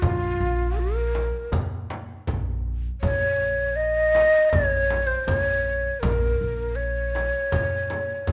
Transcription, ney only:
0.01 F4
0.79 A#4
3.01 C#5
3.76 D#5
4.50 C#5
5.07 C5
5.25 C#5
6.00 A#4
6.76 C#5

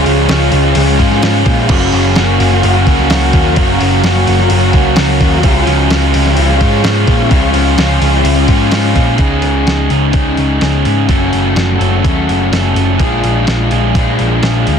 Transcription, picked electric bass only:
0.06 C#2
0.30 C#2
0.52 C#2
0.76 C#2
0.99 G#2
1.23 G#2
1.46 A#2
1.69 F#1
1.93 F#1
2.17 F#1
2.40 F#1
2.64 F#1
2.87 C#2
3.11 C#2
3.34 D#2
3.57 F#1
3.81 F#1
4.03 F#1
4.28 F#1
4.50 F#1
4.74 C#2
4.97 C#2
5.21 D#2
5.44 C#2
5.67 C#2
5.90 C#2
6.15 C#2
6.38 C#2
6.61 G#2
6.84 G#2
7.07 A#2
7.31 C#2
7.54 C#2
7.78 C#2
8.01 C#2
8.24 C#2
8.48 G#2
8.72 G#2
8.96 A#2
9.19 C#2
9.43 C#2
9.66 C#2
9.90 C#2
10.14 C#2
10.38 C#2
10.62 C#2
10.85 G#2
11.09 F#1
11.33 F#1
11.56 F#1
11.80 F#1
12.05 D#2
12.28 F#1
12.52 F#1
12.75 F#1
12.99 A#1
13.23 A#1
13.48 A#1
13.72 A#1
13.95 A#1
14.20 A#1
14.43 A#1
14.67 D2

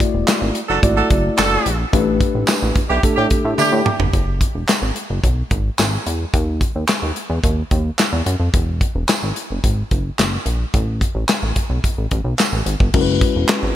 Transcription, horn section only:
0.69 F#3 D4 A4
0.96 F#3 D4 A4
1.37 F#3 D4 A4
2.89 E3 D4 G4
3.16 E3 D4 G4
3.58 E3 D4 G4

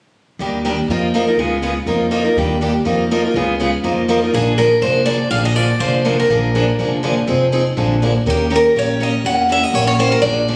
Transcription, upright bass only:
0.39 D#2
0.88 F2
1.37 C#2
1.86 F2
2.37 D#2
2.85 F2
3.34 C#2
3.84 F2
4.33 A#1
4.82 F1
5.30 A#1
5.80 F1
6.30 A#1
6.79 F1
7.28 F1
7.77 A#1
8.26 D#2
8.75 A#1
9.24 E2
9.74 A#1
10.23 A#1

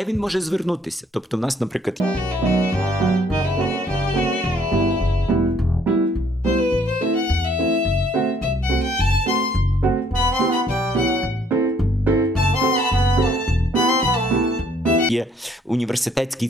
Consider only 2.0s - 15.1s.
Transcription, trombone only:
2.00 G2
2.15 F#2
2.38 G2
2.42 F#2
2.73 G2
3.29 D#3
3.42 E2
3.57 F#2
3.66 E2
3.71 F#2
3.87 G2
4.10 G2
4.16 F#2
4.44 E2
10.12 B3
10.32 C4
10.49 B3
10.69 G3
10.98 F#3
12.35 A3
12.54 C4
12.73 B3
12.83 B3
12.92 B3
13.21 A3
13.75 B3
13.89 C4
14.05 B3
14.18 A3

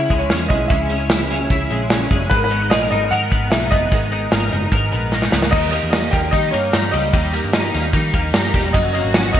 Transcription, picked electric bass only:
0.10 C#2
0.31 E2
0.50 B1
0.71 C#2
1.50 C#2
1.71 A#1
2.11 F#1
2.31 G#1
2.71 A#1
2.92 G#1
3.11 G#2
3.32 G#1
3.51 B1
3.72 F#1
3.92 G#1
4.32 G#1
4.52 F#1
4.72 G#1
4.93 A#1
5.33 C#2
5.53 D#2
5.83 E2
6.13 D#2
6.33 D#3
6.53 G2
6.74 G2
6.94 C#2
7.13 D#2
7.44 G2
7.74 D#2
7.94 D#3
8.14 D#2
8.34 G2
8.54 E1
8.74 F#1
9.04 G#1
9.35 F#1

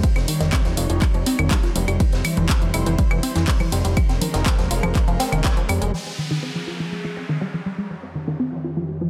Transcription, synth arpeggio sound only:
0.03 F3
0.16 C4
0.28 D#3
0.40 D#3
0.53 C4
0.65 F3
0.77 F4
0.90 F3
1.02 G3
1.14 F3
1.26 C4
1.39 D#3
1.51 G3
1.63 F3
1.76 G3
1.88 G3
2.00 E3
2.13 C4
2.25 E3
2.37 E3
2.49 C4
2.62 E3
2.74 E4
2.86 E3
2.98 G3
3.11 E3
3.23 C4
3.35 E3
3.48 G3
3.60 E3
3.72 G3
3.84 G3
3.97 F3
4.09 C4
4.21 D#3
4.34 D#3
4.46 C4
4.58 F3
4.71 F4
4.83 F3
4.95 G#3
5.08 F3
5.20 C4
5.32 D#3
5.44 G3
5.57 F3
5.69 G3
5.81 G#3
5.94 F3
6.06 C4
6.18 D#3
6.31 D#3
6.43 C4
6.55 F3
6.67 F4
6.80 F3
6.92 G#3
7.04 F3
7.17 C4
7.29 D#3
7.41 G3
7.54 F3
7.66 G3
7.78 G#3
7.90 F3
8.03 C4
8.15 D#3
8.27 D#3
8.40 C4
8.52 F3
8.64 F4
8.77 F3
8.89 G3
9.01 F3

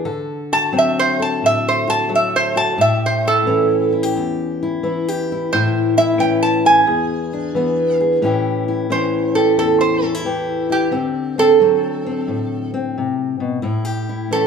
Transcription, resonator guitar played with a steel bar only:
0.53 A5
0.78 E5
0.99 C5
1.22 A5
1.46 E5
1.68 C5
1.90 A5
2.15 E5
2.36 C5
2.57 A5
2.81 E5
3.06 C5
3.28 A4
5.53 C5
5.98 E5
6.20 G5
6.43 A5
6.66 G#5
8.92 C5
9.35 A4
9.59 A4
9.81 C5
10.04 A4
10.72 G4
11.39 A4
14.33 A4

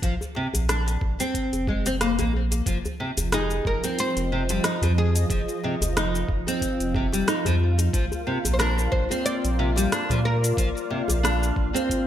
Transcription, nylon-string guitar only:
0.03 F3
0.36 C3
0.69 D4
1.20 C4
1.68 G#3
1.86 C4
2.01 A#3
2.19 A#3
2.67 F3
3.00 C3
3.33 D#4
3.84 C4
4.32 C3
4.50 G3
4.65 D#4
4.83 F3
5.30 F3
5.64 C3
5.97 D#4
6.48 C4
6.96 C3
7.13 G3
7.28 D#4
7.46 F3
7.94 F3
8.27 C3
8.61 D4
9.11 C4
9.59 C3
9.77 G3
9.92 D4
10.11 F3
10.58 F3
10.90 C3
11.23 D4
11.74 C4

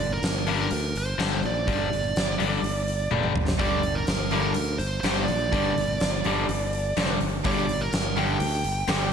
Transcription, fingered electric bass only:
Already playing: G1
0.22 G1
0.72 D2
0.96 G1
1.19 G1
1.44 A#1
1.67 G1
1.93 G1
2.17 G1
2.40 G1
2.63 G1
3.12 F1
3.35 G1
3.60 G1
4.08 G1
4.57 D2
4.79 G1
5.04 G1
5.29 A#1
5.52 G1
5.76 G1
6.02 G1
6.26 G1
6.49 G1
6.97 F1
7.21 G1
7.45 G1
7.93 G1
8.40 D2
8.65 G1
8.88 G1

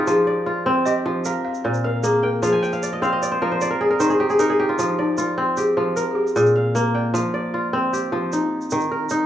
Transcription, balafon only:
0.08 G#4
0.67 C5
0.85 D#5
1.26 F5
1.45 F5
1.64 C5
1.84 A#4
2.04 G#4
2.23 A#4
2.42 G#4
5.00 D#4
5.19 F4
5.58 G#4
5.77 C5
5.96 A#4
6.11 G#4
6.15 G4
6.36 G#4
6.75 A#4
6.95 D5
7.14 F5

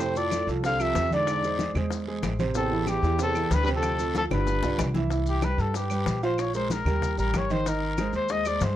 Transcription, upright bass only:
Already playing: F2
0.47 C2
0.95 E2
1.75 E2
2.22 A1
3.02 E2
3.51 D2
4.31 G1
4.63 B1
4.79 C2
5.58 G2
6.06 A#1
6.85 D#2
7.18 A1
7.33 G#1
8.13 D#2
8.61 G2

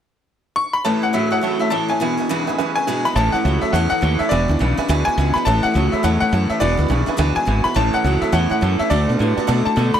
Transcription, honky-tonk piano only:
0.85 C#5 E5 A5
1.03 C#5 E5 A5
1.13 C#5 E5 B5
1.32 C#5 E5 A5
1.43 C#5 E5 A5
1.61 C#5 E5 A5
1.72 C#5 E5 A5
1.91 C#5 E5 A5
2.01 B4 E5 G#5
2.19 B4 E5 G#5
2.30 B4 E5 G#5
2.48 B4 E5 G#5
2.58 B4 E5 G#5
2.77 B4 E5 G#5
2.87 B4 E5 G#5
3.05 B4 E5 G#5
3.15 C#5 E5 A5
3.34 C#5 E5 A5
3.44 C#5 E5 A5
3.62 C#5 E5 A5
3.73 C#5 E5 A5
3.92 C#5 E5 A5
4.02 C#5 E5 A5
4.20 C#5 E5 A5
4.31 B4 E5 G#5
4.50 B4 E5 G#5
4.61 B4 E5 G#5
4.78 B4 E5 G#5
4.89 B4 E5 G#5
5.07 B4 E5 G#5
5.18 B4 E5 G#5
5.36 B4 E5 G#5
5.47 C#5 E5 A5
5.65 C#5 E5 A5
5.76 C#5 E5 A5
5.93 C#5 E5 B5
6.04 C#5 E5 A5
6.21 C#5 E5 A5
6.32 C#5 E5 A5
6.50 C#5 E5 A5
6.60 B4 E5 G#5
6.79 B4 E5 B5
6.90 B4 E5 G#5
7.08 B4 E5 G#5
7.19 B4 E5 G#5
7.37 B4 E5 G#5
7.48 B4 E5 G#5
7.65 B4 E5 G#5
7.76 C#5 E5 A5
7.95 C#5 E5 A5
8.04 C#5 E5 A5
8.22 C#5 E5 A5
8.33 C#5 E5 A5
8.50 C#5 E5 F#5
8.62 C#5 E5 A5
8.79 C#5 E5 A5
8.90 D5 F#5 A5
9.08 D5 F#5 A5
9.19 D5 F#5 A5
9.37 D5 F#5 A5
9.47 D5 F#5 A5
9.65 D5 F#5 A5
9.76 D5 F#5 A5
9.94 D5 F#5 B5

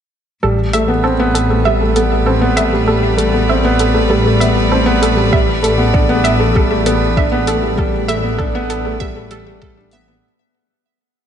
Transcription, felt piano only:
0.43 G3
0.74 A3
0.88 B3
1.04 C4
1.20 B3
1.50 A3
1.66 G3
1.81 A3
1.96 B3
2.26 C4
2.41 B3
2.57 A3
2.73 G3
2.88 G3
3.18 A3
3.33 B3
3.50 C4
3.64 B3
3.94 A3
4.10 G3
4.26 A3
4.41 B3
4.71 C4
4.86 B3
5.01 A3
5.16 G3
5.31 G3
5.63 A3
5.78 B3
5.94 D4
6.09 B3
6.40 A3
6.55 G3
6.71 A3
6.86 B3
7.17 D4
7.32 B3
7.47 A3
7.62 G3
7.77 G3
8.08 A3
8.24 B3
8.39 D4
8.55 B3
8.86 A3
9.01 G3
9.16 A3
9.31 G3
9.46 A3
9.62 G3
9.77 D4
9.93 B3
10.08 B3

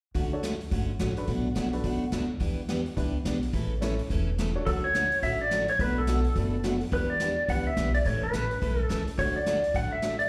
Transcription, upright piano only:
0.33 D4 F#4 A4 C#5
1.17 D4 F#4 A4 B4
1.73 D4 F#4 A4 B4
2.96 D4 E4 G4 B4
3.81 C#4 E4 A4 C#5
4.55 D4 F#4 A4 C#5

